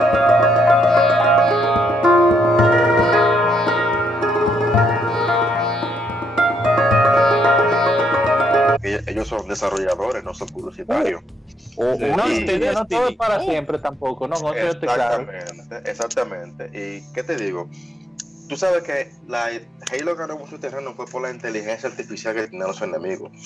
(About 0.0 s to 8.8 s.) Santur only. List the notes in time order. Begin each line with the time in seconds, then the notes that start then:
Already playing: A#4 C#5 F5
0.01 D#5
0.14 F5
0.29 D#5
0.42 C#5
0.56 D#5
0.70 F5
0.83 D#5
0.97 C#5
1.10 D#5
1.20 G#5
1.24 F5
1.38 C#5
1.51 G#4
1.63 A#4
2.04 F4
2.59 A#4
2.65 A#4
2.72 A#4
2.78 A#4
2.84 A#4
2.90 A#4
2.97 A#4
3.03 A#4
3.13 G#4
3.68 A#4
4.22 G#4
4.29 G#4
4.35 G#4
4.41 G#4
4.46 G#4
4.53 G#4
4.60 G#4
4.67 G#4
4.77 A#4
4.83 A#4
4.89 A#4
4.95 A#4
5.02 A#4
5.07 A#4
5.14 A#4
5.21 A#4
5.27 A#4
5.34 A#4
5.42 A#4
5.47 A#4
6.38 F5
6.64 D#5
6.77 C#5
6.91 D#5
7.05 C#5
7.14 A#4 C#5
7.31 G#4
7.44 A#4
7.58 G#4
7.72 A#4
7.86 C#5
7.99 A#4
8.14 C#5
8.26 D#5
8.40 F5
8.54 G#4
8.68 A#4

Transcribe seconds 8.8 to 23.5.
que ellos son desarrolladores, no son publicitarios. no, no todo es para siempre tampoco, no, no exactamente, exactamente. ¿Y qué te digo? Tú sabes que la Halo ganó mucho terreno fue por la inteligencia artificial que tenían los enemigos.